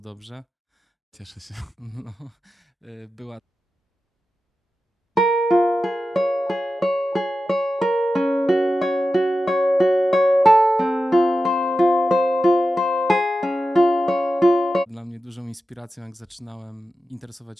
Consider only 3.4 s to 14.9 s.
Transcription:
5.17 A#4
5.50 F4
5.84 G#4
6.16 C#5
6.50 G#4
6.82 C#5
7.15 G#4
7.49 C#5
7.81 A#4
8.15 C#4
8.49 F#4
8.81 C#5
9.14 F#4
9.47 C#5
9.80 F#4
10.13 C#5
10.46 A4
10.79 C4
11.12 F4
11.45 C5
11.79 F4
12.11 C5
12.44 F4
12.77 C5
13.10 G#4
13.43 C#4
13.75 F4
14.08 C#5
14.42 F4
14.75 C#5

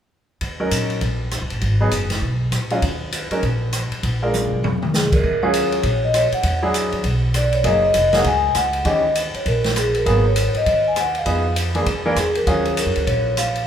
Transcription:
0.41 D#2, kick, ride
0.60 F#3 C#4 D#4 A#4
0.71 A#2, hi-hat pedal, ride
0.90 ride
1.01 A#1, kick, ride
1.31 cross-stick, hi-hat pedal, ride
1.42 C#2
1.50 A1, ride
1.61 G#1, kick, ride
1.80 F#3 B3 D#4 G#4
1.91 F#1, hi-hat pedal, ride
2.10 snare, ride
2.22 B1, kick
2.52 A#2, cross-stick, hi-hat pedal, ride
2.70 F#3 C#4 D#4 F4, ride
2.82 D#2, kick, ride
3.12 hi-hat pedal, ride
3.31 F#3 C#4 D#4 A#4, muted upright bass stroke, ride
3.42 A#1, kick, ride
3.73 cross-stick, hi-hat pedal, ride
3.91 muted upright bass stroke, ride
4.03 A#1, kick, ride
4.22 G#3 D4 F4 A#4
4.33 hi-hat pedal, high tom
4.52 B1
4.63 F1, high tom
4.82 mid tom
4.94 G#4, snare, hi-hat pedal
5.12 A#4, kick, crash
5.24 D#2 A#4, kick
5.43 F#3 C#4 F4 G#4 C#5
5.54 hi-hat pedal, ride
5.72 C#5, ride
5.83 A#1, kick, ride
6.04 D#5
6.14 C#5, cross-stick, hi-hat pedal, ride
6.32 F#5, muted upright bass stroke, ride
6.43 E2, kick, ride
6.62 F#3 D4 E4 G#4
6.74 hi-hat pedal, ride
6.92 D#2, ride
7.04 B1, kick, ride
7.34 D5, cross-stick, hi-hat pedal, ride
7.53 C#5, ride
7.64 F#1 F#3 A#3 D#4 G#4 D#5, kick, ride
7.85 D#5
7.94 F1, hi-hat pedal, ride
8.13 F#3 A#3 D#4 G#4 F#5, snare, ride
8.24 C#2 G#5, kick, ride
8.55 C#2 F#5, cross-stick, hi-hat pedal, ride
8.73 ride
8.85 D#2 E3 C#4 D#4 G4 D#5, kick, ride
9.15 hi-hat pedal, ride
9.34 C#5, muted upright bass stroke, ride
9.46 A#1 A#4, kick, ride
9.64 snare, ride
9.76 G#4, cross-stick, hi-hat pedal, ride
9.95 A#4, ride
10.05 G#1 F#3 A#3 B3 G#4 A#4, kick, ride
10.28 C#5
10.36 hi-hat pedal, ride
10.54 D#5, muted upright bass stroke, ride
10.66 D#2, kick, ride
10.88 G#5
10.96 F#5, cross-stick, hi-hat pedal, ride
11.15 F5, ride
11.26 F2 F3 B3 D#4 G#4, kick, ride
11.56 hi-hat pedal, ride
11.75 E3 A#3 D4 G#4, ride
11.86 E2, kick, ride
12.05 E3 A#3 D4 A#4
12.16 E2 G#4, cross-stick, hi-hat pedal, ride
12.35 A#4, ride
12.47 D#2 F#3 C#4 F4 G#4, kick, ride
12.65 ride
12.77 A#4, hi-hat pedal, ride
12.86 F2
12.96 D2, ride
13.07 A#1 C#5, kick, ride
13.37 F5, cross-stick, hi-hat pedal, ride
13.55 ride

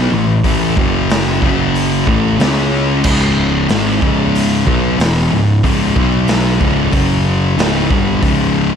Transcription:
Already playing: B2 F#3 B3
0.10 A1 A2 E3
0.44 A1 A2 E3 A3, kick, open hi-hat
0.77 F#1 F#2 C#3 F#3, kick
1.10 snare, open hi-hat
1.42 F#1 F#2 C#3 F#3, kick
1.75 open hi-hat
2.07 A1 A2 E3 A3, kick
2.39 C#2 C#3 G#3 C#4, snare, open hi-hat
3.03 C#1 C#2 G#2 C#3, kick, crash
3.69 G#1 G#2 D#3 G#3, snare, open hi-hat
4.01 C#1 C#2 G#2 C#3, kick
4.35 open hi-hat
4.66 B1 B2 F#3 B3, kick
4.98 E1 E2 B2 E3, snare, open hi-hat
5.31 C#1 C#2 G#2
5.63 C#1 C#2 G#2 C#3, kick, open hi-hat
5.96 B1 B2 F#3 B3, kick
6.28 snare, open hi-hat
6.61 C#1 C#2 G#2 C#3, kick
6.92 F#1 F#2 C#3 F#3, kick, open hi-hat
7.57 C#1 C#2 G#2 C#3, snare, open hi-hat
7.90 G1 G2 D3 G3, kick
8.22 C#1 C#2 G#2 C#3, kick, open hi-hat

